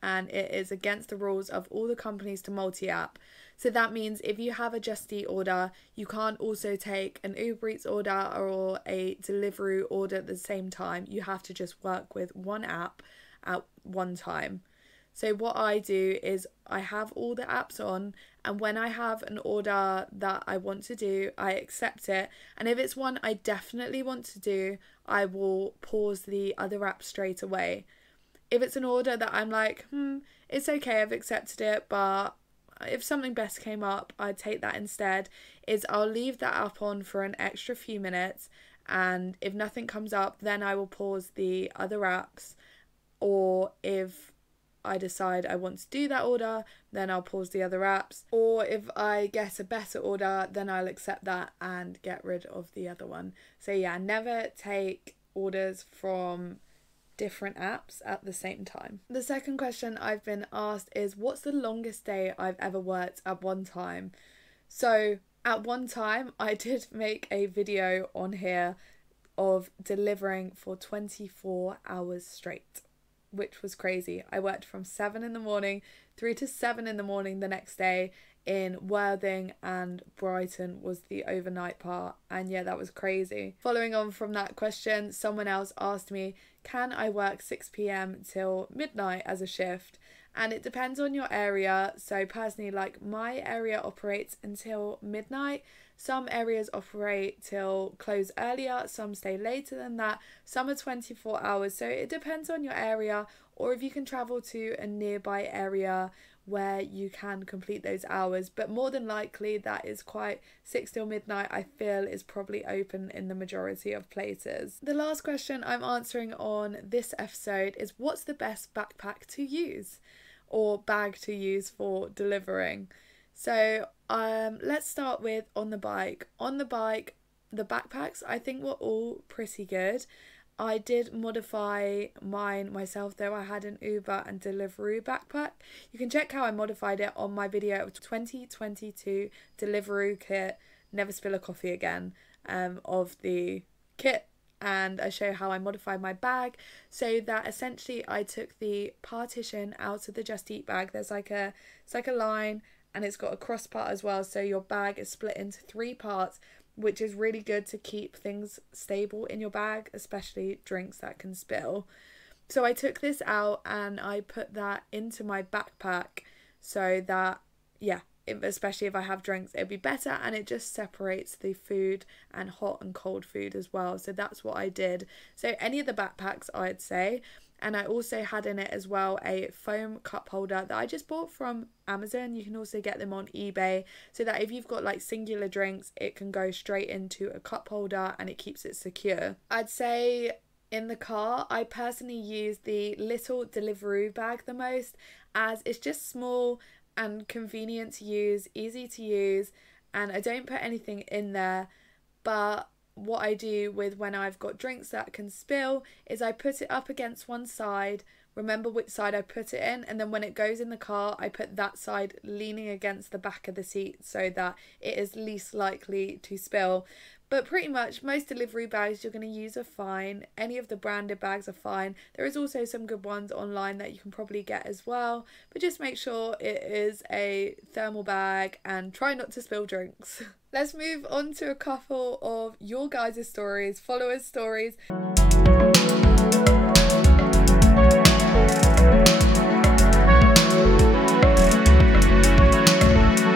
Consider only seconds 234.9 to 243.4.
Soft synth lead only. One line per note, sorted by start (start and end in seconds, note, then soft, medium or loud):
235.46 235.76 C#5 loud
235.74 236.05 B4 loud
236.03 236.34 A4 medium
236.32 236.63 B4 loud
236.61 237.19 C#5 loud
237.77 238.36 C#5 loud
238.34 238.64 A4 loud
238.63 238.93 B4 loud
238.92 239.50 C#5 loud
240.07 240.61 C#5 loud
240.65 240.92 A4 medium
240.94 241.24 B4 loud
241.23 241.80 C#5 loud
242.38 242.92 C#5 loud
242.96 243.09 A4 medium
243.25 243.35 A4 medium